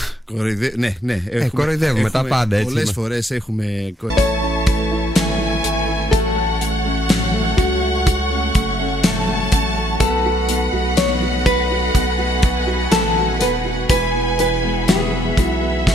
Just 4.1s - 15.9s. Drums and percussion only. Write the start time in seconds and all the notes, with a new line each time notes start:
4.18 kick, closed hi-hat
4.67 kick, closed hi-hat
5.16 snare, closed hi-hat
5.64 closed hi-hat
6.13 kick, closed hi-hat
6.61 closed hi-hat
7.09 snare, closed hi-hat
7.58 kick, closed hi-hat
8.07 kick, closed hi-hat
8.55 kick, closed hi-hat
9.03 snare, closed hi-hat
9.52 kick, closed hi-hat
10.00 kick, closed hi-hat
10.49 closed hi-hat
10.97 snare, closed hi-hat
11.46 kick, closed hi-hat
11.95 kick, closed hi-hat
12.42 kick, closed hi-hat
12.92 snare, closed hi-hat
13.41 snare, closed hi-hat
13.89 kick, closed hi-hat
14.39 closed hi-hat
14.88 snare, closed hi-hat
15.37 kick, closed hi-hat
15.87 kick, snare